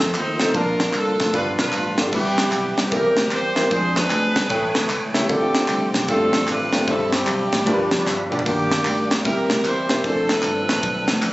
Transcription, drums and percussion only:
0.01 tambourine
0.14 clap, ride, tambourine
0.40 snare, ride, tambourine
0.54 kick, ride, tambourine
0.80 snare, ride, tambourine
0.93 clap, ride, tambourine
1.20 kick, snare, ride, tambourine
1.33 kick, ride, tambourine
1.59 snare, ride, tambourine
1.72 clap, ride, tambourine
1.98 snare, ride, tambourine
2.12 kick, crash, tambourine
2.38 snare, ride, tambourine
2.52 clap, ride, tambourine
2.77 snare, ride, tambourine
2.91 kick, ride, tambourine
3.17 snare, ride, tambourine
3.31 clap, ride, tambourine
3.56 snare, ride, tambourine
3.71 kick, ride, tambourine
3.96 snare, ride, tambourine
4.10 clap, ride, tambourine
4.36 snare, ride, tambourine
4.49 kick, ride, tambourine
4.75 snare, ride, tambourine
4.89 clap, ride, tambourine
5.14 snare, ride, tambourine
5.29 kick, ride, tambourine
5.55 snare, ride, tambourine
5.68 clap, ride, tambourine
5.94 snare, ride, tambourine
6.08 kick, ride, tambourine
6.33 snare, ride, tambourine
6.47 clap, ride, tambourine
6.73 snare, ride, tambourine
6.87 kick, ride, tambourine
7.13 snare, ride, tambourine
7.27 clap, ride, tambourine
7.52 kick, snare, ride, tambourine
7.66 kick, ride, tambourine
7.91 snare, ride, tambourine
8.07 snare, clap, tambourine
8.32 mid tom, tambourine
8.39 floor tom
8.46 kick, ride, tambourine
8.71 snare, ride, tambourine
8.85 clap, ride, tambourine
9.11 snare, ride, tambourine
9.25 kick, ride, tambourine
9.50 snare, ride, tambourine
9.64 clap, ride, tambourine
9.89 snare, ride, tambourine
10.04 kick, ride, tambourine
10.29 snare, ride, tambourine
10.42 clap, ride, tambourine
10.69 snare, ride, tambourine
10.83 kick, ride, tambourine
11.08 snare, ride, tambourine
11.22 clap, ride, tambourine

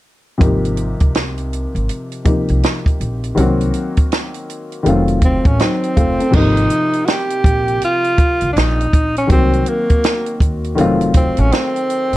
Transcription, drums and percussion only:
0.41 kick, closed hi-hat
0.65 closed hi-hat
0.77 closed hi-hat
1.00 kick, closed hi-hat
1.15 snare, closed hi-hat
1.38 closed hi-hat
1.53 closed hi-hat
1.76 closed hi-hat
1.89 closed hi-hat
2.12 closed hi-hat
2.25 kick, closed hi-hat
2.48 closed hi-hat
2.63 snare, closed hi-hat
2.86 kick, closed hi-hat
3.01 closed hi-hat
3.24 closed hi-hat
3.37 closed hi-hat
3.61 closed hi-hat
3.74 closed hi-hat
3.97 kick, closed hi-hat
4.12 snare, closed hi-hat
4.34 closed hi-hat
4.50 closed hi-hat
4.72 closed hi-hat
4.86 closed hi-hat
5.08 closed hi-hat
5.22 kick, closed hi-hat
5.45 kick, closed hi-hat
5.60 snare, closed hi-hat
5.84 closed hi-hat
5.97 kick, closed hi-hat
6.20 closed hi-hat
6.33 kick, crash
6.57 closed hi-hat
6.70 closed hi-hat
6.93 closed hi-hat
7.08 snare, closed hi-hat
7.30 closed hi-hat
7.44 kick, closed hi-hat
7.68 closed hi-hat
7.82 closed hi-hat
8.04 closed hi-hat
8.18 kick, closed hi-hat
8.41 closed hi-hat
8.57 snare, closed hi-hat
8.81 closed hi-hat
8.93 kick, closed hi-hat
9.16 closed hi-hat
9.30 kick, closed hi-hat
9.53 closed hi-hat
9.66 closed hi-hat
9.90 kick, closed hi-hat
10.04 snare, closed hi-hat
10.26 closed hi-hat
10.40 kick, closed hi-hat
10.64 closed hi-hat
10.78 closed hi-hat
11.01 closed hi-hat
11.14 kick, closed hi-hat
11.37 closed hi-hat
11.52 snare, closed hi-hat
11.76 closed hi-hat
11.90 closed hi-hat
12.13 closed hi-hat

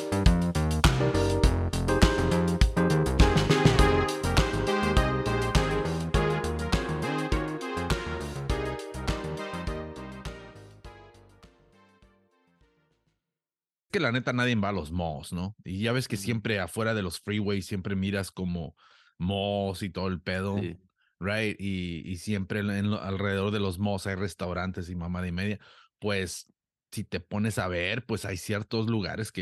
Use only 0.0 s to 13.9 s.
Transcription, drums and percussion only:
0.12 closed hi-hat
0.26 kick, closed hi-hat
0.42 closed hi-hat
0.55 closed hi-hat
0.71 closed hi-hat
0.85 kick, snare, clap
1.15 open hi-hat
1.30 closed hi-hat
1.44 kick, closed hi-hat
1.73 closed hi-hat
1.88 closed hi-hat
2.02 kick, snare, clap
2.18 closed hi-hat
2.31 closed hi-hat
2.48 closed hi-hat
2.61 kick, closed hi-hat
2.77 closed hi-hat
2.90 closed hi-hat
3.06 closed hi-hat
3.20 kick, snare
3.36 snare
3.50 snare
3.65 snare
3.79 kick, closed hi-hat
4.09 closed hi-hat
4.24 closed hi-hat
4.38 kick, snare, clap
4.53 closed hi-hat
4.67 closed hi-hat
4.83 closed hi-hat
4.97 kick, closed hi-hat
5.26 closed hi-hat
5.42 closed hi-hat
5.55 kick, snare, clap
5.71 closed hi-hat
5.85 open hi-hat
6.00 closed hi-hat
6.14 kick, closed hi-hat
6.30 closed hi-hat
6.44 closed hi-hat
6.59 closed hi-hat
6.73 kick, snare, clap
6.89 closed hi-hat
7.02 closed hi-hat
7.18 closed hi-hat
7.32 kick, closed hi-hat
7.48 closed hi-hat
7.61 closed hi-hat
7.77 closed hi-hat
7.91 kick, snare, clap
8.21 open hi-hat
8.36 closed hi-hat
8.50 kick, closed hi-hat
8.65 closed hi-hat
8.79 closed hi-hat
8.94 closed hi-hat
9.08 kick, snare, clap
9.24 closed hi-hat
9.37 closed hi-hat
9.54 closed hi-hat
9.67 kick, closed hi-hat
9.96 closed hi-hat
10.12 closed hi-hat
10.26 kick, snare, clap
10.56 open hi-hat
10.71 closed hi-hat
10.85 kick, closed hi-hat
11.14 closed hi-hat
11.29 closed hi-hat
11.43 kick, snare, clap
11.72 closed hi-hat
11.89 closed hi-hat
12.02 kick, closed hi-hat
12.31 closed hi-hat
12.47 closed hi-hat
12.61 kick, snare
12.91 snare
13.07 snare

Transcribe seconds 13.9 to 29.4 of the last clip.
que la neta nadie va a los malls, ¿no? Y ya ves que siempre afuera de los freeways siempre miras como malls y todo el pedo, Sí. right? Y, y siempre en, lo- alrededor de los malls hay restaurantes y mamá de media. Pues si te pones a ver, pues hay ciertos lugares que